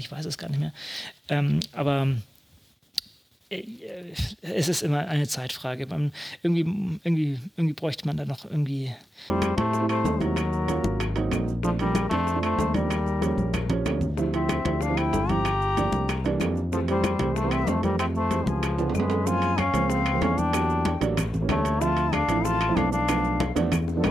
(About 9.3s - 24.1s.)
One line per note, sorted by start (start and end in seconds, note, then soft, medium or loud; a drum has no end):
9.30 9.52 F2 medium
9.30 9.48 G3 medium
9.30 9.55 G3 medium
9.30 9.48 A3 medium
9.30 9.48 C4 medium
9.30 9.48 E4 medium
9.30 9.56 C5 medium
9.42 high bongo medium
9.42 high conga medium
9.42 high timbale medium
9.42 low timbale medium
9.42 claves medium
9.42 maracas medium
9.56 10.02 A2 medium
9.56 9.73 G3 medium
9.56 9.74 A3 medium
9.56 9.87 A3 medium
9.56 9.74 C4 medium
9.56 9.74 E4 medium
9.56 9.88 C5 medium
9.56 high bongo soft
9.56 high conga medium
9.56 high timbale medium
9.56 maracas soft
9.73 high bongo medium
9.73 high conga soft
9.73 maracas medium
9.80 10.09 G3 medium
9.80 10.09 A3 medium
9.80 10.09 C4 medium
9.80 10.09 E4 medium
9.89 10.22 A3 medium
9.89 10.24 C5 medium
9.89 high bongo soft
9.89 high conga soft
9.89 high timbale medium
9.89 claves medium
9.89 maracas soft
10.04 10.78 D#2 medium
10.04 high bongo soft
10.04 low bongo medium
10.04 high conga medium
10.04 low timbale medium
10.04 maracas medium
10.20 11.16 F#3 medium
10.20 10.36 G3 medium
10.20 10.36 A3 medium
10.20 10.37 C4 medium
10.20 10.37 E4 medium
10.20 11.17 A#4 medium
10.20 high conga medium
10.20 high timbale medium
10.20 maracas soft
10.36 high bongo medium
10.36 high conga soft
10.36 high timbale medium
10.36 claves medium
10.36 maracas medium
10.52 high bongo soft
10.52 high conga soft
10.52 maracas soft
10.68 11.00 F#3 medium
10.68 11.00 A#3 medium
10.68 11.01 C#4 medium
10.68 11.01 F4 medium
10.68 high bongo medium
10.68 high conga soft
10.68 high timbale medium
10.68 low timbale soft
10.68 maracas medium
10.84 11.28 G#1 medium
10.84 high bongo soft
10.84 high conga medium
10.84 maracas soft
11.00 high bongo medium
11.00 high conga soft
11.00 high timbale medium
11.00 claves medium
11.00 maracas medium
11.16 11.49 F#3 medium
11.16 11.50 A#3 medium
11.16 11.50 C4 medium
11.16 11.50 D#4 medium
11.16 high bongo soft
11.16 high conga soft
11.16 high timbale medium
11.16 maracas soft
11.31 12.05 A#1 medium
11.31 high bongo soft
11.31 low bongo medium
11.31 high conga medium
11.31 high timbale medium
11.31 low timbale medium
11.31 claves medium
11.31 maracas medium
11.48 high conga soft
11.48 maracas soft
11.63 11.75 F3 medium
11.63 11.71 F3 medium
11.63 11.75 A3 medium
11.63 11.75 C4 medium
11.63 11.75 D4 medium
11.63 11.70 A4 medium
11.63 high bongo medium
11.63 high conga soft
11.63 maracas medium
11.79 12.02 F3 medium
11.79 12.09 G3 medium
11.79 12.02 A3 medium
11.79 12.03 C4 medium
11.79 12.03 D4 medium
11.79 12.09 A#4 medium
11.79 high bongo soft
11.79 high conga soft
11.79 high timbale medium
11.79 maracas soft
11.95 high bongo medium
11.95 high conga medium
11.95 high timbale medium
11.95 low timbale soft
11.95 claves medium
11.95 maracas medium
12.09 12.56 F2 medium
12.09 12.28 F3 medium
12.09 12.40 A3 medium
12.09 12.29 A3 medium
12.09 12.29 C4 medium
12.09 12.29 D4 medium
12.09 12.41 C5 medium
12.09 high bongo soft
12.09 high conga medium
12.09 high timbale medium
12.09 maracas soft
12.27 high bongo medium
12.27 high conga soft
12.27 maracas medium
12.34 12.63 F3 medium
12.34 12.63 A3 medium
12.34 12.63 C4 medium
12.34 12.63 D4 medium
12.42 12.76 A3 medium
12.42 12.76 C5 medium
12.42 high bongo soft
12.42 high conga soft
12.42 high timbale medium
12.42 claves medium
12.42 maracas soft
12.58 13.33 D#2 medium
12.58 high bongo soft
12.58 low bongo medium
12.58 high conga medium
12.58 low timbale medium
12.58 maracas medium
12.74 12.90 F3 medium
12.74 13.70 G3 medium
12.74 12.91 A3 medium
12.74 12.91 C4 medium
12.74 12.91 D4 medium
12.74 13.70 A#4 medium
12.74 high conga medium
12.74 high timbale medium
12.74 maracas soft
12.90 high bongo medium
12.90 high conga soft
12.90 high timbale medium
12.90 claves medium
12.90 maracas medium
13.06 high bongo soft
13.06 high conga soft
13.06 maracas soft
13.21 13.55 F3 medium
13.21 13.55 G3 medium
13.21 13.56 A#3 medium
13.21 13.56 C#4 medium
13.21 high bongo medium
13.21 high conga medium
13.21 high timbale medium
13.21 low timbale soft
13.21 maracas medium
13.37 13.82 A#1 medium
13.37 high bongo soft
13.37 high conga medium
13.37 maracas soft
13.54 high bongo medium
13.54 high conga medium
13.54 high timbale medium
13.54 claves medium
13.54 maracas medium
13.69 14.03 F3 medium
13.69 14.03 G3 medium
13.69 14.04 A#3 medium
13.69 14.04 C#4 loud
13.69 high bongo soft
13.69 low conga medium
13.69 high timbale medium
13.69 maracas soft
13.85 14.60 D2 medium
13.85 high bongo soft
13.85 low bongo medium
13.85 high timbale medium
13.85 low timbale medium
13.85 claves medium
13.85 maracas medium
14.01 low conga medium
14.01 maracas soft
14.17 14.29 F3 medium
14.17 14.29 G3 medium
14.17 14.29 C4 medium
14.17 14.30 E4 medium
14.17 high bongo medium
14.17 high conga soft
14.17 maracas medium
14.33 14.56 F3 medium
14.33 14.56 G3 medium
14.33 14.56 C4 medium
14.33 14.84 C4 medium
14.33 14.56 E4 medium
14.33 14.83 E5 medium
14.33 high bongo soft
14.33 high conga soft
14.33 high timbale medium
14.33 maracas soft
14.49 high bongo medium
14.49 high conga medium
14.49 high timbale medium
14.49 low timbale medium
14.49 claves medium
14.49 maracas medium
14.65 15.10 D2 medium
14.65 14.82 F3 medium
14.65 14.82 G3 medium
14.65 14.82 C4 medium
14.65 14.83 E4 medium
14.65 high bongo soft
14.65 high conga medium
14.65 high timbale medium
14.65 maracas soft
14.81 14.99 D4 medium
14.81 14.99 F5 medium
14.81 high bongo medium
14.81 high conga soft
14.81 maracas medium
14.89 15.17 F3 medium
14.89 15.17 G3 medium
14.89 15.18 C4 medium
14.89 15.18 E4 medium
14.97 15.31 E4 medium
14.97 15.32 G5 medium
14.97 high bongo soft
14.97 high conga soft
14.97 high timbale medium
14.97 claves medium
14.97 maracas soft
15.12 15.87 G1 medium
15.12 high bongo soft
15.12 low bongo medium
15.12 high conga medium
15.12 low timbale medium
15.12 maracas medium
15.29 15.45 F3 medium
15.29 15.45 G3 medium
15.29 15.45 C4 medium
15.29 15.46 E4 medium
15.29 16.25 G4 medium
15.29 16.25 A#5 medium
15.29 high conga medium
15.29 high timbale medium
15.29 maracas soft
15.45 high bongo medium
15.45 high conga soft
15.45 high timbale medium
15.45 claves medium
15.45 maracas medium
15.61 high bongo soft
15.61 high conga soft
15.61 maracas soft
15.77 16.09 F3 medium
15.77 16.09 A3 medium
15.77 16.09 A#3 medium
15.77 16.09 D4 medium
15.77 high bongo medium
15.77 high conga soft
15.77 high timbale medium
15.77 low timbale soft
15.77 maracas medium
15.92 16.37 C2 medium
15.92 high bongo soft
15.92 high conga medium
15.92 maracas soft
16.08 high bongo medium
16.08 high conga soft
16.08 high timbale medium
16.08 claves medium
16.08 maracas medium
16.24 16.58 E3 loud
16.24 16.58 G3 medium
16.24 16.59 A#3 medium
16.24 16.59 D4 loud
16.24 high bongo soft
16.24 high conga soft
16.24 high timbale medium
16.24 maracas soft
16.40 17.14 F2 medium
16.40 high bongo soft
16.40 low bongo medium
16.40 high conga medium
16.40 high timbale medium
16.40 low timbale medium
16.40 claves medium
16.40 maracas medium
16.56 high conga soft
16.56 maracas soft
16.72 16.83 E3 medium
16.72 16.80 F3 medium
16.72 16.84 G3 medium
16.72 16.84 A3 medium
16.72 16.84 C4 medium
16.72 16.80 A4 medium
16.72 high bongo medium
16.72 high conga soft
16.72 maracas medium
16.88 17.10 E3 medium
16.88 17.11 G3 medium
16.88 17.37 G3 medium
16.88 17.11 A3 medium
16.88 17.11 C4 medium
16.88 17.37 C5 medium
16.88 high bongo soft
16.88 high conga soft
16.88 high timbale medium
16.88 maracas soft
17.04 high bongo medium
17.04 high conga medium
17.04 high timbale medium
17.04 low timbale medium
17.04 claves medium
17.04 maracas medium
17.19 17.64 C2 medium
17.19 17.37 E3 medium
17.19 17.37 G3 medium
17.19 17.37 A3 medium
17.19 17.37 C4 medium
17.19 high bongo soft
17.19 high conga medium
17.19 high timbale medium
17.19 maracas soft
17.35 17.53 A3 medium
17.35 17.54 C5 medium
17.35 high bongo medium
17.35 high conga soft
17.35 maracas medium
17.43 17.71 E3 medium
17.43 17.71 G3 medium
17.43 17.72 A3 medium
17.43 17.72 C4 medium
17.51 17.70 C4 medium
17.51 17.70 E5 medium
17.51 high bongo soft
17.51 high conga soft
17.51 high timbale medium
17.51 claves medium
17.51 maracas soft
17.67 18.41 F2 medium
17.67 17.83 A3 medium
17.67 17.84 C5 medium
17.67 high bongo soft
17.67 low bongo medium
17.67 high conga medium
17.67 low timbale medium
17.67 maracas medium
17.82 18.16 E3 medium
17.82 18.16 G3 medium
17.82 17.98 G3 medium
17.82 18.16 A3 medium
17.82 18.17 C4 medium
17.82 17.99 A#4 medium
17.82 high conga medium
17.82 high timbale medium
17.82 maracas soft
17.99 18.06 C4 medium
17.99 18.06 E5 medium
17.99 high bongo medium
17.99 high timbale medium
17.99 claves medium
17.99 maracas medium
18.15 18.48 A3 medium
18.15 18.50 C5 medium
18.15 high bongo soft
18.15 high conga soft
18.15 maracas soft
18.31 18.63 E3 medium
18.31 18.63 G3 medium
18.31 18.63 A3 medium
18.31 18.63 C4 medium
18.31 high bongo medium
18.31 high conga medium
18.31 high timbale medium
18.31 low timbale medium
18.31 maracas medium
18.46 18.91 C#2 medium
18.46 18.94 F3 medium
18.46 18.96 G#4 medium
18.46 high bongo soft
18.46 high conga medium
18.46 maracas soft
18.63 high bongo medium
18.63 high conga soft
18.63 high timbale medium
18.63 claves medium
18.63 maracas medium
18.78 19.12 D3 medium
18.78 19.12 F3 medium
18.78 19.13 G#3 medium
18.78 19.13 B3 medium
18.78 high bongo soft
18.78 high conga soft
18.78 high timbale medium
18.78 maracas soft
18.90 low timbale medium
18.94 19.68 F#2 medium
18.94 19.28 G#3 medium
18.94 19.29 B4 medium
18.94 high bongo soft
18.94 low bongo medium
18.94 high conga medium
18.94 claves medium
18.94 maracas medium
19.00 low timbale medium
19.10 high conga soft
19.10 low timbale medium
19.10 maracas soft
19.26 19.60 F3 medium
19.26 19.60 G#3 medium
19.26 19.60 A#3 medium
19.26 19.60 C4 medium
19.26 19.60 F4 loud
19.26 19.60 G#5 medium
19.26 high bongo medium
19.26 high conga soft
19.26 maracas medium
19.42 high bongo soft
19.42 high conga soft
19.42 high timbale medium
19.42 maracas soft
19.58 19.92 C#4 loud
19.58 19.90 F5 medium
19.58 high bongo medium
19.58 high conga medium
19.58 high timbale medium
19.58 low timbale medium
19.58 claves medium
19.58 maracas soft
19.73 20.18 C#2 medium
19.73 20.02 F3 medium
19.73 20.02 G#3 medium
19.73 20.02 A#3 medium
19.73 20.02 C4 medium
19.73 high bongo soft
19.73 high conga soft
19.73 high timbale medium
19.73 maracas medium
19.90 20.23 C4 medium
19.90 20.23 F5 medium
19.90 high bongo medium
19.90 high conga soft
19.90 maracas medium
20.06 high conga soft
20.06 high timbale medium
20.06 claves medium
20.06 maracas soft
20.13 20.41 F3 medium
20.13 20.42 G#3 medium
20.13 20.42 A#3 medium
20.13 20.42 C4 medium
20.21 20.95 E2 medium
20.21 20.40 C#4 medium
20.21 20.40 F5 medium
20.21 high bongo soft
20.21 low bongo medium
20.21 high conga medium
20.21 high timbale medium
20.21 low timbale medium
20.21 maracas soft
20.38 21.02 D4 medium
20.38 21.02 G5 medium
20.38 high bongo soft
20.38 high conga medium
20.38 maracas medium
20.53 20.87 F#3 medium
20.53 20.87 G3 medium
20.53 20.87 A#3 medium
20.53 20.87 D4 medium
20.53 high bongo medium
20.53 high conga soft
20.53 high timbale medium
20.53 claves medium
20.53 maracas medium
20.70 high bongo soft
20.70 high conga soft
20.70 maracas soft
20.85 high bongo medium
20.85 high conga medium
20.85 high timbale medium
20.85 low timbale medium
20.85 maracas soft
21.01 21.46 A1 medium
21.01 21.17 F#3 loud
21.01 21.17 G3 medium
21.01 21.18 A#3 medium
21.01 21.18 D4 loud
21.01 high bongo soft
21.01 high timbale medium
21.01 maracas medium
21.17 high bongo medium
21.17 high conga soft
21.17 low conga medium
21.17 high timbale medium
21.17 claves medium
21.17 maracas medium
21.34 high conga soft
21.34 low conga medium
21.34 maracas soft
21.41 21.69 E3 medium
21.41 21.69 G3 medium
21.41 21.69 A#3 medium
21.41 21.70 C#4 medium
21.49 22.23 D2 medium
21.49 21.83 A3 medium
21.49 21.83 C#5 medium
21.49 high bongo soft
21.49 low bongo medium
21.49 high conga medium
21.49 high timbale medium
21.49 low timbale medium
21.49 claves medium
21.49 maracas soft
21.65 high bongo soft
21.65 high conga soft
21.65 high timbale medium
21.65 maracas medium
21.81 22.14 F3 medium
21.81 22.15 A3 medium
21.81 22.15 C4 medium
21.81 22.14 F4 loud
21.81 22.15 E5 medium
21.81 22.14 A5 medium
21.81 high bongo medium
21.81 high conga soft
21.81 maracas medium
21.97 high bongo soft
21.97 high conga soft
21.97 high timbale medium
21.97 maracas soft
22.13 22.46 D4 loud
22.13 22.46 F5 medium
22.13 high bongo medium
22.13 high conga medium
22.13 high timbale medium
22.13 low timbale medium
22.13 claves medium
22.13 maracas soft
22.28 22.73 A1 medium
22.28 22.57 F3 medium
22.28 22.57 A3 medium
22.28 22.57 C4 medium
22.28 22.57 E4 loud
22.28 high bongo soft
22.28 high conga soft
22.28 high timbale medium
22.28 maracas medium
22.44 22.77 F4 loud
22.44 22.78 A5 medium
22.44 high bongo medium
22.44 high conga soft
22.44 maracas medium
22.61 high conga soft
22.61 high timbale medium
22.61 claves medium
22.61 maracas soft
22.68 22.96 F3 medium
22.68 22.97 A3 medium
22.68 22.97 C4 medium
22.68 22.97 E4 medium
22.75 23.51 B1 medium
22.75 22.91 D4 loud
22.75 22.92 F5 medium
22.75 high bongo soft
22.75 low bongo medium
22.75 high conga medium
22.75 high timbale medium
22.75 low timbale medium
22.75 maracas soft
22.92 23.52 D4 loud
22.92 23.52 F5 medium
22.92 high bongo soft
22.92 maracas medium
23.08 23.42 F3 medium
23.08 23.42 A3 medium
23.08 23.42 B3 medium
23.08 23.42 D4 medium
23.08 high bongo medium
23.08 high conga soft
23.08 high timbale loud
23.08 claves medium
23.08 maracas medium
23.24 high bongo soft
23.24 high conga soft
23.24 maracas soft
23.40 high bongo medium
23.40 high conga medium
23.40 high timbale medium
23.40 low timbale medium
23.40 maracas soft
23.55 24.01 E2 medium
23.55 23.72 F3 loud
23.55 23.72 A3 medium
23.55 23.72 B3 medium
23.55 23.72 D4 loud
23.55 high bongo medium
23.55 high timbale medium
23.55 maracas medium
23.72 high bongo medium
23.72 high conga soft
23.72 low conga medium
23.72 high timbale medium
23.72 claves medium
23.72 maracas medium
23.88 high bongo medium
23.88 high conga soft
23.88 maracas soft
23.96 24.10 F3 medium
23.96 24.06 F3 medium
23.96 24.10 G#3 medium
23.96 24.10 B3 medium
23.96 24.10 D4 medium
23.96 24.07 A4 medium
24.03 24.10 A1 medium
24.03 24.10 G#3 medium
24.03 24.10 B4 medium
24.03 low bongo loud
24.03 high conga medium
24.03 high timbale loud
24.03 low timbale medium
24.03 claves medium
24.03 maracas soft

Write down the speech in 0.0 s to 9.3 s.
Ich weiß es gar nicht mehr. Ähm, aber es ist immer eine Zeitfrage. Man, irgendwie, irgendwie, irgendwie bräuchte man da noch irgendwie,